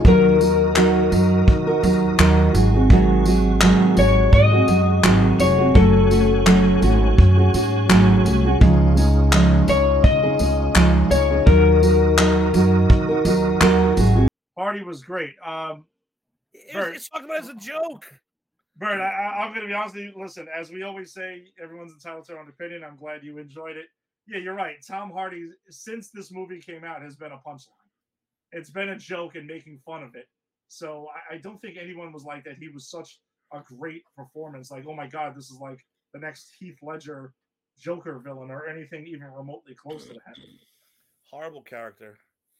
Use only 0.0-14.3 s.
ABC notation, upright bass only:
X:1
M:4/4
L:1/8
Q:"Swing 16ths" 1/4=84
K:Ebdor
V:1 name="Upright bass" clef=bass
E,,3 G,, E, E,, E,, A,,,- | A,,,3 A,,, A,, G,, A,,, F,,, | G,,,3 A,,, G,, A,, A,,, C,, | D,,3 D,, D, D,, D,, D,, |
E,,3 G,, E, E,, E,, A,,, |]